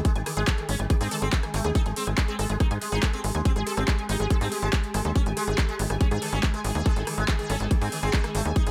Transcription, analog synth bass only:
0.16 G#1
0.37 G#1
0.69 G#1
0.79 G#1
1.01 G#2
1.22 G#1
1.54 G#1
1.65 D#2
1.86 G#1
2.07 G#1
2.39 G#1
2.50 G#1
2.71 G#2
2.92 G#1
3.24 G#1
3.35 D#2
3.56 G#1
3.77 G#1
4.09 G#1
4.20 G#1
4.41 G#2
4.62 G#1
4.94 G#1
5.05 D#2
5.26 G#1
5.47 G#1
5.79 G#1
5.90 G#1
6.11 G#2
6.33 G#1
6.64 G#1
6.75 D#2
6.96 G#1
7.18 G#1
7.50 G#1
7.60 G#1
7.81 G#2
8.03 G#1
8.35 G#1
8.45 D#2
8.67 G#1

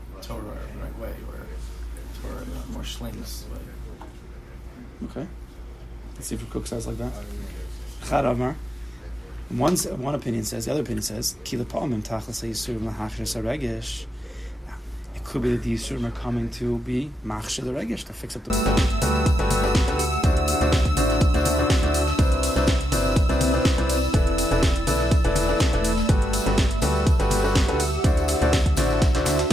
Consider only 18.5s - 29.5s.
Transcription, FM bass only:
18.66 G1
19.02 D2
19.39 G1
19.88 D2
20.24 D2
20.61 D2
20.97 A1
21.34 D2
21.83 D2
22.19 C2
22.56 C2
22.92 G1
23.29 C2
23.78 C2
24.14 E1
24.51 E1
24.87 B1
25.24 E1
25.73 E1
26.09 G1
26.46 G1
26.82 D2
27.20 G1
27.68 D2
28.04 D2
28.42 D2
28.77 A1
29.15 D2

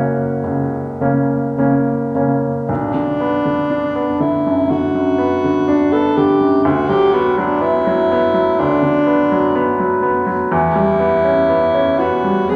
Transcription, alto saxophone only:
2.70 D4
4.21 E4
4.70 F#4
5.92 A4
6.17 G4
6.65 F#4
6.89 G4
7.13 F#4
7.38 D4
7.62 E4
8.59 D4
10.52 E4
11.99 F#4
12.49 G#4

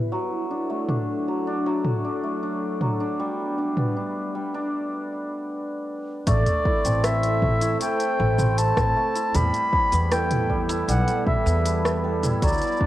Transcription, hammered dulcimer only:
0.12 F#3
0.51 D4
0.70 A3
0.89 D4
1.28 F#3
1.47 D4
1.66 F#3
2.04 D4
2.23 A3
2.43 D4
2.81 F#3
3.00 D4
3.20 G3
3.58 D4
3.77 B3
3.96 D4
4.35 G3
4.54 D4
6.27 A3
6.66 E4
6.85 C4
7.04 E4
7.43 A3
7.62 E4
7.81 A3
8.19 E4
8.38 C4
8.58 E4
8.96 A3
9.15 E4
9.34 G3
9.73 E4
9.92 B3
10.12 E4
10.50 G3
10.69 E4
10.89 G3
11.27 E4
11.46 B3
11.66 E4
12.04 G3
12.23 E4
12.42 F#3
12.81 D4

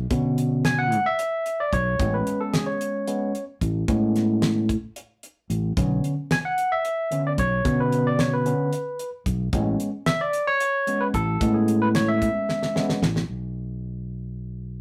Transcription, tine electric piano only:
0.10 D3 B3 C#4
0.65 G#5
0.79 F#5
1.06 E5
1.60 D5
1.73 C#5
1.99 G#3 B3 C#4
2.14 B4
2.41 A4
2.53 G#4
2.66 C#5
3.07 G#3 B3 C#4
3.88 G#3 B3 C#4
5.77 D3 B3 C#4
6.32 G#5
6.45 F#5
6.72 E5
7.11 D3 B3 C#4
7.27 D5
7.39 C#5
7.64 D3 B3 C#4
7.80 B4
8.07 D5
8.20 C#5
8.33 B4
8.45 D3 B3 C#4
9.53 G#3 B3 C#4
10.06 E5
10.21 D5
10.47 C#5
10.87 G#3 B3 C#4
11.01 B4
11.14 A4
11.41 G#3 B3 C#4
11.54 G#4
11.82 B4
11.95 C#5
12.08 E5
12.75 G#3 B3 C#4

